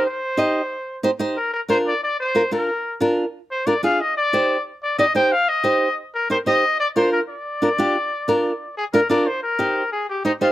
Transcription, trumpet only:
X:1
M:4/4
L:1/8
Q:1/4=182
K:Cm
V:1 name="Trumpet"
c6 z2 | B B c d d c2 B- | B2 z3 c d f | e d3 z d e g |
f e3 z B c e- | e d c B d4- | d4- d A B d | c B3 A G E F |]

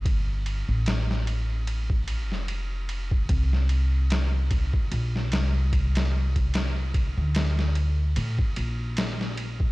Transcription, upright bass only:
X:1
M:4/4
L:1/16
Q:"Swing 16ths" 1/4=74
K:Bb
V:1 name="Upright bass" clef=bass
G,,,3 A,,,8 F,,,4- F,,, | C,,6- C,, z B,,,2 C,,6- | C,,3 D,,4- D,, A,, z B,,,6 |]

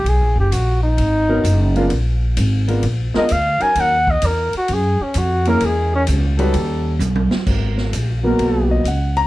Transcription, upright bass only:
X:1
M:4/4
L:1/8
Q:"Swing" 1/4=130
K:G#m
V:1 name="Upright bass" clef=bass
(3B,,, A,,, F,,, A,,,2 G,,,2 F,,,2 | A,,,2 G,,,2 A,,, z =D,, z | D,,2 E,, z F,, z ^E,,2 | E,,2 C,,2 D,,2 B,,, z |
G,,,2 A,,,2 B,,,2 C,,2 |]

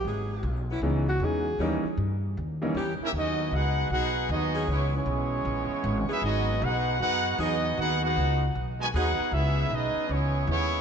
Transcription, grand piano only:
X:1
M:4/4
L:1/8
Q:"Swing" 1/4=155
K:G#m
V:1 name="Grand piano"
z4 [E,G,B,CD] z [E,G,B,CD] z | [E,=G,A,CD] z4 [E,G,A,CD] z2 | z8 | z8 |
z8 | z8 | z8 |]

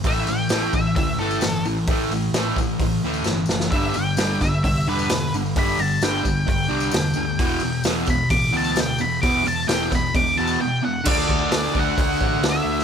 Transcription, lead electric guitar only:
X:1
M:4/4
L:1/8
Q:1/4=131
K:Em
V:1 name="Lead electric guitar"
e g2 e e A2 z | z8 | e g2 e e B2 z | b a g2 g4- |
g2 z b d' a g b | d' a g b d' a g f | d3 f f2 e2 |]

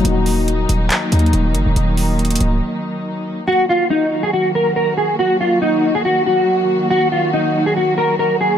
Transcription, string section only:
X:1
M:4/4
L:1/8
Q:1/4=140
K:Ebm
V:1 name="String section" clef=bass
[E,G,B,E]8- | [E,G,B,E]8 | [E,G,B,G]8- | [E,G,B,G]8- |
[E,G,B,G]8 |]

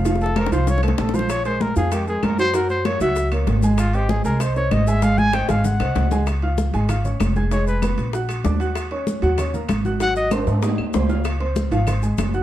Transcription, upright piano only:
X:1
M:4/4
L:1/8
Q:1/4=193
K:Ab
V:1 name="Upright piano"
[F,Ff]2 [=A,=Ac] [F,Ff]2 [A,Ac]2 [F,Ff]- | [F,Ff] [A,AB]2 [F,Ff] [A,AB] [A,AB]2 [_G,_G_g] | [_G,_G_g]2 [B,Bd] [G,Gg]2 [B,Bd]2 [A,Aa]- | [A,Aa] [Cce]2 [A,Aa] [Cce] [Cce]2 [A,Aa] |
[A,Aa]2 [Cce] [A,Aa]2 [Cce]2 [A,Aa] | [K:Db] z [Fff']2 [A,Aa] [Fff'] [Ddd']2 [Aaa'] | [A,Aa]2 [_C_c_c']2 [^F^f^f']2 [=D=d=d'] [Fff']- | [^F^f^f'] [Ddd']2 [G,Gg] [Ddd'] [B,Bb]2 [Ggg'] |
[G,Gg]2 [Ccc']2 [Eee']2 [Ccc'] [Fff']- | [Fff'] [Ccc']2 [F,Ff] [Ccc'] [A,Aa]2 [Ggg'] |]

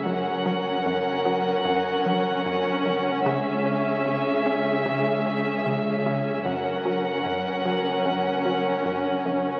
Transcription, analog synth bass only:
X:1
M:4/4
L:1/8
Q:1/4=75
K:F#mix
V:1 name="Analog synth bass" clef=bass
F,, F, F,, F, F,, F, F,, F,, | C, C C, C C, C C, C, | F,, F, F,, F, F,, F, F,, F,, |]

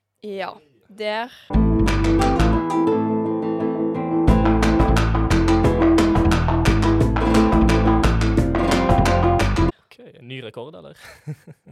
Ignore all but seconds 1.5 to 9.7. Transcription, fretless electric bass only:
X:1
M:4/4
L:1/16
Q:1/4=176
K:Am
V:1 name="Fretless electric bass" clef=bass
A,,,3 G,,,6- G,,, A,,,2 z4 | z16 | A,,,6 A,,, A,,,4- A,,, F,,,4 | E,,,6 E,,, E,,,4- E,,, ^G,,,4 |
A,,,6 A,,, A,,,4- A,,, A,,,4 | F,,,6 F,,, F,,,4- F,,, G,,,2 F,,,2 |]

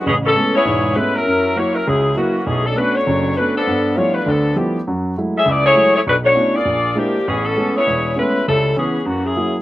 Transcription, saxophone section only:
X:1
M:4/4
L:1/16
Q:"Swing" 1/4=200
K:A
V:1 name="Saxophone section"
[E,B,CG]2 [E,B,CA]4 [B,EGc]6 [G,CEB]2 [F,CE_B]2- | [F,CE_B]4 [^A,EFc]2 [F,CE^A]2 [F,CEG]4 [E,A,CF]4 | [E,A,CG]2 [F,CDA]2 [A,DFB]2 [A,DFc]6 [A,DFB]2 [=F,B,DA]2- | [=F,B,DA]4 [A,D=Fc]2 [A,DFB]2 [F,B,DA]4 [F,B,D=G]3 z |
z6 [CGAe]2 [B,EGd]2 [A,EGc]4 [A,EGc]2 | [A,DFB]2 [A,DFc]4 [_B,=FGd]6 [=F,B,D=G]4 | [E,B,CG]2 [E,B,CA]4 [B,EGc]6 [G,CEB]4 | [=G,CEA]4 [E,B,C^G]4 [E,^A,CF]2 [F,CEG]4 z2 |]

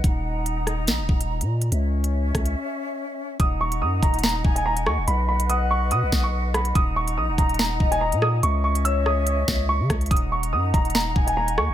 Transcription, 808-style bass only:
X:1
M:4/4
L:1/16
Q:1/4=143
K:Ebphr
V:1 name="808-style bass" clef=bass
E,,,8 B,,, E,,, E,,,3 B,,3 | D,,6 D,,2 z8 | E,,,4 G,,2 E,,,4 E,,,4 E,, E,,, | =B,,,8 =B,, B,,, B,,,6 |
E,,,4 B,,, E,,, E,,,4 E,,,3 B,,3 | D,,8- D,,2 D,,3 D, D,,2 | E,,,4 G,,2 E,,,4 E,,,4 E,, E,,, |]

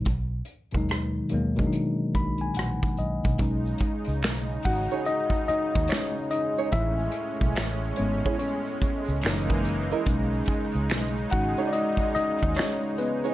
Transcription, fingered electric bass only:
X:1
M:4/4
L:1/16
Q:"Swing 16ths" 1/4=72
K:B
V:1 name="Fingered electric bass" clef=bass
B,,,2 z D,,3 D,,2 z2 B,,,2 A,,, z B,,, B,,, | [K:Bmix] B,,,2 z C,, B,,,2 G,,, z4 D,, z4 | A,,,2 z B,,, A,,,2 G,,, z4 C,, F,,,4 | B,,,2 z C,, B,,,2 G,,, z4 D,, z4 |]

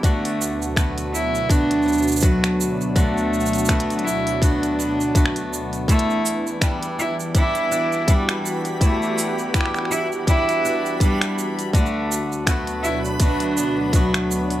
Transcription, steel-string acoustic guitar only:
X:1
M:4/4
L:1/8
Q:"Swing 16ths" 1/4=82
K:Em
V:1 name="Steel-string acoustic guitar"
[D,F]2 [A,B,F]2 [A,B,F] B, [A,B,F]2 | [D,F]2 [A,B,F]2 [A,B,F] B, [A,B,F]2 | [E,,E]2 [G,DE]2 [G,DE] D [G,DE]2 | [E,,E]2 [G,DE]2 [G,DE] D [G,DE]2 |
[D,F]2 [A,B,F]2 [A,B,F] B, [A,B,F]2 |]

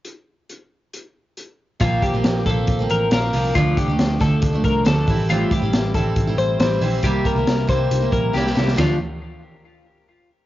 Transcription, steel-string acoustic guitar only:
X:1
M:4/4
L:1/16
Q:1/4=138
K:Dm
V:1 name="Steel-string acoustic guitar"
z16 | [B,,F,B,C]3 [F,B,C]3 [B,,F,B,C]3 [F,B,C]3 [B,,F,B,C]2 [B,,F,B,C]2 | [D,F,A,D]3 [F,A,D]3 [D,F,A,D]3 [F,A,D]3 [D,F,A,D]2 [E,G,CE]2 | [A,,E,G,CE]3 [G,CE]3 [E,G,CE]3 [G,CE]3 [E,G,CE]2 [E,G,CE]2 |
[C,G,B,E]3 [G,B,E]3 [C,G,B,E]3 [G,B,E]3 [C,G,B,E]2 [C,G,B,E]2 | [D,F,A,D]2 z12 z2 |]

